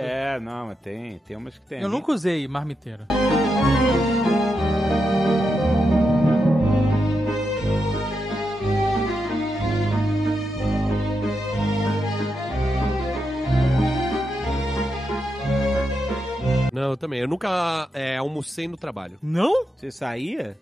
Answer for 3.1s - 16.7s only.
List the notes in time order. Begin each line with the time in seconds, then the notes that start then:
3.12 C4 C5 G#5 C6
3.29 D#3 A#3 C4 D#4 A#4 G5 A#5
3.44 G#3 G#4 F5 G#5
3.58 C#2 C#4 C#5 A#5 C#6
3.73 C4 C5 G#5 C6
3.89 F3 A#3 F4 A#4 F5 A#5
4.23 F3 G#3 A#3 F4 G#4 F5 G#5
4.56 D#2 D#3 G3 G4 D#5 G5
4.64 D#3
4.72 D#3
4.80 D#3
4.87 D#3 A#3 D#4
4.96 D#3
5.03 D#3
5.10 D#3
5.17 D#3
5.25 D#3 A#3 D#4
5.33 D#3
5.40 D#3 D#4
5.48 D#3
5.55 D#2 D#3 C4
5.62 D#3
5.69 D#3
5.74 D#3 A#3
5.85 D#3
5.91 D#3 A#3 D#4
6.01 D#3
6.09 D#3
6.17 D#3
6.24 D#3 A#3 D#4
6.31 D#3
6.39 D#3 C#4
6.45 D#3
6.59 G#1 G#2 C4
6.90 G#3 D#4 C5
7.27 G#3 D#4 C5
7.59 G#1 G#2 A#4
7.93 G#3 D#4 D#5
8.09 G#4
8.29 G#3 D#4 F5
8.61 G#1 G#2 G4 D#5
8.94 A#3 D#4 D#5
9.08 F4
9.27 A#3 D#4 F5
9.60 G#1 G#2 F4
9.91 A#3 D#4 D#5
10.25 A#3 D#4
10.57 G#1 G#2 C4
10.89 G#3 D#4 C5
11.22 G#3 D#4 C5 D#5
11.52 G#1 G#2 A#4 F5
11.85 G#3 D#4 D#5
12.03 G#4
12.19 G#3 D#4
12.35 F4
12.50 C2 C3 G4 D#5
12.81 G#3 D#4 C5
12.99 F4
13.14 G#3 D#4 D#5
13.45 C2 C3 F4 G5
13.62 C#4
13.77 G#3 D#4
13.96 F4
14.11 G#3 D#4 G4
14.28 G#4
14.43 C#2 C#3 A#4 F5
14.75 G#3 F4
14.92 G#4
15.08 G#3 F4 G#5
15.41 C#2 C#3 C#5 F5
15.74 G#3 F4 C#5
15.93 C5
16.08 G#3 F4 A#4 F5
16.40 C2 C3 C5 F5